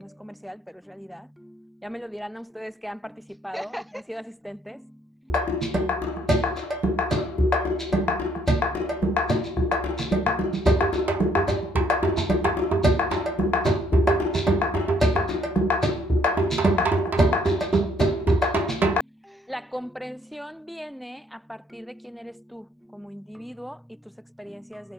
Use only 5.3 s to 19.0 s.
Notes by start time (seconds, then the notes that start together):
5.34 bombo rim, cowbell, djembe slap
5.48 djembe slap, djembe tone
5.62 low conga, shekere
5.74 bombo rim, cowbell, high conga, djembe bass
5.89 bombo rim, high conga
6.02 djembe slap, djembe tone
6.16 bombo rim, high conga
6.29 bombo low, cowbell, high conga, low conga, djembe bass, shekere
6.44 bombo rim, djembe slap
6.56 djembe slap, shekere
6.71 cowbell
6.83 bombo rim, high conga, djembe bass
6.98 bombo rim, high conga
7.11 cowbell, djembe slap, djembe tone, low conga, shekere
7.26 high conga
7.38 bombo low, djembe bass
7.52 bombo rim, cowbell, djembe slap
7.65 djembe slap, djembe tone
7.80 shekere
7.92 bombo rim, cowbell, high conga, djembe bass
8.08 bombo rim, high conga
8.20 djembe slap, djembe tone
8.35 bombo rim, high conga
8.48 bombo low, cowbell, djembe slap, djembe bass, low conga, shekere
8.62 bombo rim, djembe slap
8.75 djembe slap, djembe tone
8.89 cowbell
9.02 high conga, djembe bass
9.17 bombo rim, high conga
9.29 bombo rim, cowbell, djembe slap, djembe tone, high conga, low conga, shekere
9.44 djembe slap, shekere
9.57 bombo rim, bombo low, djembe bass
9.71 bombo rim, cowbell, high conga
9.84 djembe slap, djembe tone
9.98 bombo rim, low conga, shekere
10.11 cowbell, high conga, djembe bass
10.26 bombo rim, low conga
10.39 djembe slap, high conga, djembe tone
10.53 high conga, shekere
10.66 bombo low, cowbell, high conga, djembe tone, djembe bass, low conga, shekere
10.80 bombo rim, djembe slap, djembe tone
10.93 djembe slap, djembe tone, shekere
11.08 cowbell, djembe slap
11.20 bombo rim, high conga, djembe bass
11.35 bombo rim, high conga, djembe tone
11.48 cowbell, djembe slap, djembe tone, shekere
11.63 high conga
11.75 bombo low, djembe slap, djembe bass
11.90 bombo rim, cowbell, djembe slap
12.03 djembe slap, djembe tone
12.17 djembe tone, low conga, shekere
12.29 bombo rim, cowbell, high conga, djembe bass
12.44 bombo rim, djembe slap, high conga
12.57 djembe slap, djembe tone
12.71 bombo rim, djembe tone, high conga
12.84 bombo low, cowbell, djembe tone, high conga, djembe bass, low conga, shekere
12.99 bombo rim, djembe slap
13.11 djembe slap, djembe tone, shekere
13.26 cowbell
13.39 bombo rim, high conga, djembe bass
13.53 bombo rim, high conga
13.65 cowbell, djembe slap, djembe tone, low conga, shekere
13.92 bombo low, djembe tone, djembe bass
14.07 bombo rim, cowbell, djembe slap, djembe tone
14.20 djembe slap, djembe tone
14.35 djembe tone, low conga, shekere
14.47 bombo rim, cowbell, djembe tone, high conga, djembe bass
14.62 bombo rim, high conga
14.74 djembe slap, djembe tone
14.88 bombo rim, djembe tone, high conga
15.01 bombo low, cowbell, high conga, djembe bass, low conga, shekere
15.15 bombo rim, djembe slap, djembe tone
15.29 djembe slap, djembe tone, shekere
15.43 cowbell
15.56 bombo rim, high conga, djembe bass
15.70 bombo rim
15.83 cowbell, djembe slap, djembe tone, low conga, shekere
15.97 high conga
16.10 bombo low, djembe bass
16.24 bombo rim, cowbell, djembe slap
16.37 djembe slap, djembe tone
16.51 low conga, shekere
16.58 djembe slap
16.64 bombo rim, cowbell, high conga, djembe tone, djembe bass
16.78 bombo rim, high conga
16.85 djembe slap
16.92 djembe slap, djembe tone
17.06 bombo rim, high conga
17.12 djembe slap
17.18 bombo low, cowbell, djembe tone, djembe bass, low conga, shekere
17.33 bombo rim, high conga
17.46 djembe slap, djembe tone, shekere
17.61 bombo rim, cowbell, high conga, shekere
17.73 djembe slap, djembe tone, high conga, djembe bass, shekere
17.87 djembe slap
18.00 cowbell, djembe slap, djembe tone, low conga, shekere
18.27 bombo low, djembe tone, djembe bass, shekere
18.42 bombo rim, cowbell, shekere
18.54 djembe slap, djembe tone, high conga, shekere
18.69 bombo rim, low conga, shekere
18.82 cowbell, djembe slap, high conga, djembe bass
18.96 bombo rim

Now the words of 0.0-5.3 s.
no es comercial, pero es realidad, ya me lo dirán a ustedes que han participado, que han sido asistentes,